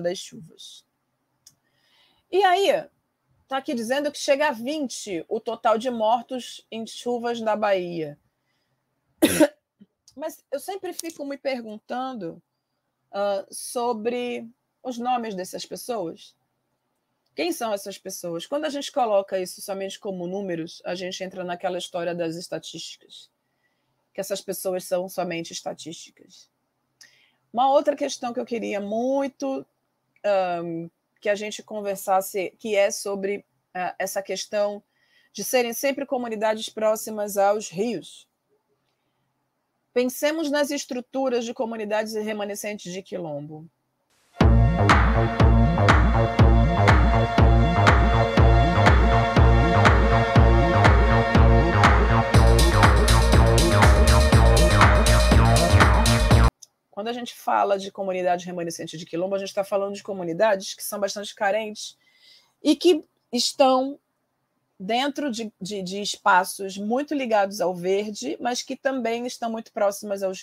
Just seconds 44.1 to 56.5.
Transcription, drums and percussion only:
44.41 kick loud
44.90 kick medium
44.90 clap loud
45.40 kick loud
45.89 kick loud
45.89 clap loud
46.39 kick loud
46.88 kick loud
46.88 clap loud
47.38 kick loud
47.88 kick loud
47.88 clap loud
48.37 kick loud
48.87 kick loud
48.87 clap loud
49.36 kick loud
49.86 kick loud
49.86 clap loud
50.36 kick loud
50.85 kick loud
50.85 clap loud
51.35 kick loud
51.84 kick loud
51.84 clap loud
52.34 kick loud
52.34 tambourine soft
52.47 tambourine soft
52.59 open hi-hat medium
52.59 tambourine medium
52.73 tambourine soft
52.83 kick loud
52.83 clap loud
52.83 tambourine soft
52.96 tambourine soft
53.08 open hi-hat loud
53.08 tambourine medium
53.22 tambourine soft
53.32 kick loud
53.32 tambourine medium
53.46 tambourine soft
53.58 open hi-hat loud
53.58 tambourine medium
53.72 tambourine soft
53.83 kick loud
53.83 clap loud
53.83 open hi-hat medium
53.83 tambourine soft
53.96 tambourine soft
54.07 open hi-hat loud
54.07 tambourine medium
54.20 tambourine soft
54.32 kick loud
54.32 tambourine medium
54.45 tambourine soft
54.57 open hi-hat medium
54.57 tambourine medium
54.70 tambourine soft
54.81 kick loud
54.81 clap loud
54.81 tambourine soft
54.95 tambourine soft
55.06 open hi-hat loud
55.06 tambourine medium
55.20 tambourine soft
55.31 kick loud
55.31 tambourine soft
55.45 tambourine soft
55.56 open hi-hat loud
55.56 tambourine medium
55.70 tambourine soft
55.81 kick medium
55.81 clap loud
55.81 tambourine soft
55.94 tambourine soft
56.06 open hi-hat loud
56.06 tambourine medium
56.20 tambourine soft
56.31 kick loud
56.31 tambourine soft
56.44 tambourine soft

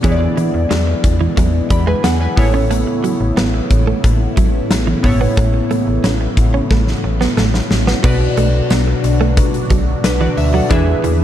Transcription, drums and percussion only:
0.04 kick loud
0.04 closed hi-hat medium
0.04 cowbell medium
0.38 closed hi-hat medium
0.71 snare loud
0.71 closed hi-hat medium
0.71 cowbell medium
1.04 kick medium
1.04 closed hi-hat medium
1.37 kick medium
1.37 closed hi-hat medium
1.37 cowbell medium
1.70 kick medium
1.70 closed hi-hat medium
2.04 snare loud
2.04 closed hi-hat loud
2.04 cowbell medium
2.37 kick loud
2.37 open hi-hat medium
2.71 closed hi-hat medium
2.71 cowbell medium
3.04 closed hi-hat medium
3.37 snare loud
3.37 closed hi-hat medium
3.37 cowbell medium
3.71 kick medium
3.71 closed hi-hat medium
4.04 kick medium
4.04 closed hi-hat medium
4.04 cowbell medium
4.37 kick medium
4.37 closed hi-hat medium
4.71 snare loud
4.71 closed hi-hat loud
4.71 cowbell medium
5.04 kick medium
5.04 open hi-hat medium
5.37 kick loud
5.37 closed hi-hat medium
5.37 cowbell medium
5.71 closed hi-hat medium
6.04 snare loud
6.04 closed hi-hat medium
6.04 cowbell medium
6.37 kick medium
6.37 closed hi-hat medium
6.71 kick medium
6.71 snare medium
6.71 cowbell medium
6.87 snare soft
7.21 snare medium
7.37 snare medium
7.37 cowbell medium
7.54 snare medium
7.71 snare medium
7.87 snare medium
8.04 kick loud
8.04 crash loud
8.04 cowbell medium
8.37 closed hi-hat medium
8.70 snare loud
8.70 closed hi-hat medium
8.70 tambourine medium
8.70 cowbell medium
9.04 closed hi-hat medium
9.37 kick medium
9.37 closed hi-hat medium
9.37 cowbell medium
9.54 closed hi-hat medium
9.70 kick medium
9.70 closed hi-hat medium
10.04 snare loud
10.04 closed hi-hat loud
10.04 tambourine medium
10.04 cowbell medium
10.37 open hi-hat medium
10.71 kick loud
10.71 closed hi-hat medium
10.71 cowbell medium
11.04 closed hi-hat medium

